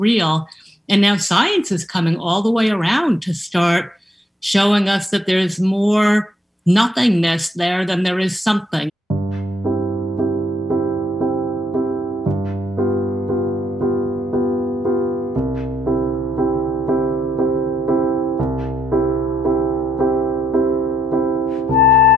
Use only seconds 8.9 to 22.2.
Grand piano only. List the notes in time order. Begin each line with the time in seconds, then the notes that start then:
9.10 G2
9.64 C4 E4 G4
10.18 C4 E4 G4
10.70 C4 E4 G4
11.20 C4 E4 G4
11.74 C4 E4 G4
12.26 G2
12.77 B3 F4 G4
13.28 B3 F4 G4
13.81 B3 F4 G4
14.33 B3 F4 G4
14.85 B3 F4 G4
15.35 C2
15.86 C4 E4 G4
16.38 C4 E4 G4
16.88 C4 E4 G4
17.39 C4 E4 G4
17.88 C4 E4 G4
18.39 C2
18.92 C4 E4 G4
19.45 C4 E4 G4
19.99 C4 E4 G4
20.53 C4 E4 G4
21.12 C4 E4 G4
21.69 C2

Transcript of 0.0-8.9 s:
real. And now science is coming all the way around to start showing us that there's more nothingness there than there is something,